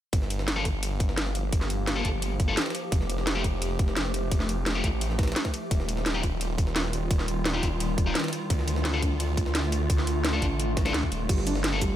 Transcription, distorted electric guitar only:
0.56 0.63 A#3 medium
0.56 0.63 F4 medium
0.56 0.63 A4 medium
1.96 2.07 A#3 medium
1.96 2.07 F4 medium
1.96 2.07 A4 loud
2.48 2.55 A#3 medium
2.48 2.55 F4 medium
2.48 2.55 A4 loud
3.35 3.42 A3 medium
3.35 3.42 F4 medium
3.35 3.42 G4 medium
4.75 4.86 A3 medium
4.75 4.86 F4 medium
4.75 4.86 G4 loud
6.14 6.21 D#4 medium
6.14 6.21 F4 medium
6.14 6.21 G4 medium
7.54 7.65 D#4 medium
7.54 7.65 F4 medium
7.54 7.65 G4 loud
8.06 8.13 D#4 medium
8.06 8.13 F4 medium
8.06 8.13 G4 medium
8.94 9.00 D4 medium
8.94 9.00 F4 medium
8.94 9.00 A4 loud
10.33 10.44 D4 medium
10.33 10.44 F4 medium
10.33 10.44 A4 loud
10.85 10.92 D4 medium
10.85 10.92 F4 medium
10.85 10.92 A4 medium
11.73 11.79 A#3 medium
11.73 11.79 F4 medium
11.73 11.79 A4 loud

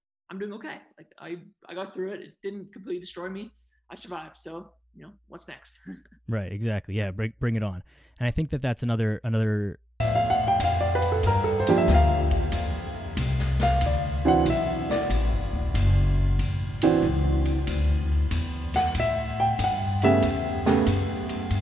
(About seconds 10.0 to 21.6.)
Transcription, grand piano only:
10.00 10.18 E5 medium
10.15 10.37 F5 medium
10.30 10.45 F#5 medium
10.48 10.59 G5 loud
10.64 10.83 F5 medium
10.81 11.02 D5 medium
10.95 11.10 B4 medium
11.12 11.23 A4 medium
11.27 11.47 A#4 medium
11.44 11.66 A4 medium
11.60 11.74 C5 medium
11.68 11.87 F3 medium
11.68 11.87 A#3 medium
11.68 11.88 D4 medium
11.68 11.88 G4 medium
11.78 11.88 E5 medium
11.94 12.19 F5 medium
13.63 13.83 F5 medium
13.86 14.26 D5 medium
14.25 14.44 E3 medium
14.25 14.45 C4 medium
14.25 14.45 D4 medium
14.25 14.45 F#4 medium
14.25 14.47 F#5 medium
14.50 14.90 E5 medium
14.91 15.11 D5 medium
16.83 17.02 E3 medium
16.83 17.02 C4 medium
16.83 17.02 D4 medium
16.83 17.02 F#4 medium
18.76 18.96 F#5 medium
19.00 19.39 E5 medium
19.40 19.60 G5 medium
19.64 20.03 F#5 medium
20.03 20.22 C#3 medium
20.03 20.22 A3 medium
20.03 20.22 B3 medium
20.03 20.22 G4 medium
20.03 20.24 E5 loud
20.66 20.85 C#3 medium
20.66 20.85 A3 medium
20.66 20.85 B3 medium
20.66 20.85 G4 medium

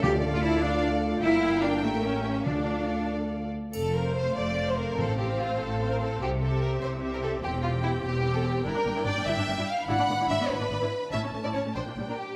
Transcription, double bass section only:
0.03 1.20 D2 medium
1.22 1.82 G1 medium
1.83 2.46 A1 soft
2.47 3.51 D2 soft
3.74 4.30 F1 soft
4.37 4.91 F1 medium
4.98 5.53 A1 soft
5.60 6.14 A1 medium
6.21 6.75 C2 medium
6.81 7.35 C2 medium
7.42 7.96 E1 medium
8.03 8.57 E1 medium
8.64 8.69 G1 medium
8.85 8.89 G1 soft
9.05 9.10 G1 soft
9.26 9.31 G1 medium
9.47 9.51 G1 soft
9.88 9.92 G#1 medium
10.09 10.13 G#1 soft
10.29 10.33 G#1 soft
10.50 10.54 G#1 medium
10.70 10.74 G#1 soft
11.12 11.16 A1 soft
11.33 11.37 A1 soft
11.54 11.59 A1 soft
11.76 11.80 A#1 medium
11.97 12.02 A#1 soft

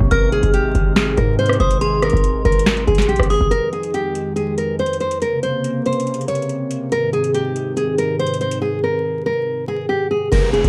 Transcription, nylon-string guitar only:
0.11 0.28 A#4 loud
0.32 0.49 G#4 medium
0.54 0.94 G4 medium
0.96 1.13 G#4 medium
1.18 1.34 A#4 medium
1.39 1.56 C5 medium
1.60 1.77 C5 medium
1.81 1.98 G#4 medium
2.03 2.43 A#4 medium
2.45 2.85 A#4 medium
2.87 3.04 G#4 medium
3.08 3.26 G4 medium
3.30 3.47 G#4 medium
3.51 3.68 A#4 loud
3.73 3.90 G#4 medium
3.94 4.34 G4 medium
4.36 4.53 G#4 medium
4.58 4.75 A#4 medium
4.79 4.96 C5 medium
5.01 5.17 C5 medium
5.22 5.39 A#4 medium
5.43 5.83 C5 medium
5.86 6.26 C5 medium
6.28 6.88 C#5 medium
6.92 7.09 A#4 loud
7.13 7.30 G#4 medium
7.34 7.74 G4 medium
7.77 7.94 G#4 medium
7.98 8.15 A#4 medium
8.19 8.36 C5 medium
8.41 8.58 C5 medium
8.62 8.79 G#4 medium
8.84 9.23 A#4 medium
9.26 9.66 A#4 medium
9.68 9.85 G#4 medium
9.89 10.06 G4 medium
10.11 10.28 G#4 medium
10.32 10.49 A#4 loud
10.53 10.69 G#4 medium

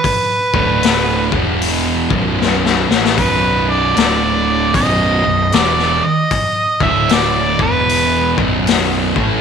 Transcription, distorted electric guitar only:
0.54 1.31 D2 medium
0.54 1.31 A2 medium
0.54 1.32 D3 medium
1.32 2.09 E2 medium
1.32 2.10 B2 medium
1.32 2.10 E3 medium
2.11 2.88 B1 medium
2.11 2.88 F#2 medium
2.11 2.88 B2 medium
2.89 3.17 A2 medium
2.89 3.18 E3 medium
2.89 3.18 A3 medium
3.18 3.96 B1 medium
3.18 3.96 F#2 medium
3.18 3.96 B2 medium
3.97 4.74 D2 medium
3.97 4.75 A2 medium
3.97 4.75 D3 medium
4.75 5.23 B1 medium
4.75 5.23 F#2 loud
4.75 5.24 B2 medium
5.24 5.47 B1 medium
5.24 5.48 F#2 medium
5.54 6.02 E2 medium
5.54 6.02 B2 medium
5.54 6.02 E3 medium
6.81 7.59 D2 medium
6.81 7.59 A2 medium
6.81 7.60 D3 medium
7.59 8.36 E2 medium
7.59 8.36 B2 medium
7.59 8.36 E3 medium
8.38 9.14 B1 medium
8.38 9.15 F#2 medium
8.38 9.15 B2 medium
9.16 9.40 A2 medium
9.16 9.40 E3 medium
9.16 9.40 A3 medium

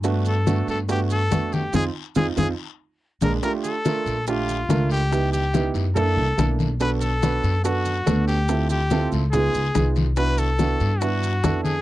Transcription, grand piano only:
0.04 0.34 A3 medium
0.04 0.34 B3 medium
0.04 0.34 D4 medium
0.04 0.34 F#4 medium
0.47 0.76 A3 medium
0.47 0.76 B3 medium
0.47 0.76 D4 medium
0.47 0.76 F#4 medium
0.89 1.18 A3 medium
0.89 1.18 B3 medium
0.89 1.18 D4 medium
0.89 1.19 F#4 medium
1.31 1.61 A3 medium
1.31 1.61 B3 medium
1.31 1.61 D4 medium
1.31 1.61 F#4 medium
1.73 1.87 C4 medium
1.73 1.87 D#4 medium
1.73 1.87 F4 medium
2.16 2.29 C4 medium
2.16 2.29 D#4 medium
2.16 2.29 F4 medium
2.36 2.50 C4 medium
2.36 2.50 D#4 medium
2.36 2.50 F4 medium
3.22 3.35 G#3 medium
3.22 3.35 A#3 medium
3.22 3.36 D4 medium
3.42 3.72 A3 medium
3.42 3.72 D4 medium
3.42 3.73 F4 medium
3.42 3.73 G4 medium
3.85 4.15 A3 medium
3.85 4.15 D4 medium
3.85 4.15 F4 medium
3.85 4.15 A#4 medium
4.28 4.57 A3 medium
4.28 4.57 D4 medium
4.28 4.57 F4 medium
4.28 4.57 G4 medium
4.69 4.99 A3 medium
4.69 4.99 D4 medium
4.69 4.99 F4 medium
4.69 4.99 A#4 medium
5.11 5.41 B3 medium
5.11 5.41 D#4 medium
5.11 5.41 E4 medium
5.11 5.41 G4 medium
5.54 5.83 B3 medium
5.54 5.83 D#4 medium
5.54 5.83 E4 medium
5.54 5.84 G4 medium
5.95 6.25 A#3 medium
5.95 6.25 D4 medium
5.95 6.25 E4 medium
5.95 6.25 A4 medium
6.38 6.67 A#3 medium
6.38 6.68 D4 medium
6.38 6.68 E4 medium
6.38 6.68 A4 medium
6.80 7.10 B3 medium
6.80 7.10 D4 medium
6.80 7.10 F#4 medium
6.80 7.10 A4 medium
7.22 7.52 B3 medium
7.22 7.52 D4 medium
7.22 7.52 F#4 medium
7.22 7.52 B4 medium
7.64 7.94 B3 medium
7.64 7.94 D4 medium
7.64 7.94 F#4 medium
7.64 7.94 A4 medium
8.06 8.36 B3 medium
8.06 8.36 D4 medium
8.06 8.36 F#4 medium
8.06 8.36 A4 medium
8.49 8.78 C4 medium
8.49 8.79 E4 medium
8.49 8.79 F4 medium
8.49 8.78 A4 medium
8.92 9.21 C4 medium
8.92 9.21 E4 medium
8.92 9.21 F4 medium
8.92 9.21 A4 medium
9.34 9.63 B3 medium
9.34 9.63 D#4 medium
9.34 9.63 F4 medium
9.34 9.63 G#4 medium
9.75 10.04 B3 medium
9.75 10.04 D#4 medium
9.75 10.05 F4 medium
9.75 10.05 G#4 medium
10.17 10.47 B3 medium
10.17 10.47 D4 medium
10.17 10.47 E4 medium
10.17 10.47 F#4 medium
10.60 10.89 B3 medium
10.60 10.89 D4 medium
10.60 10.89 E4 medium
10.60 10.89 F#4 medium
11.01 11.31 B3 medium
11.01 11.31 D4 medium
11.01 11.31 E4 medium
11.01 11.31 F#4 medium
11.44 11.73 B3 medium
11.44 11.73 D4 medium
11.44 11.73 E4 medium
11.44 11.73 A4 medium

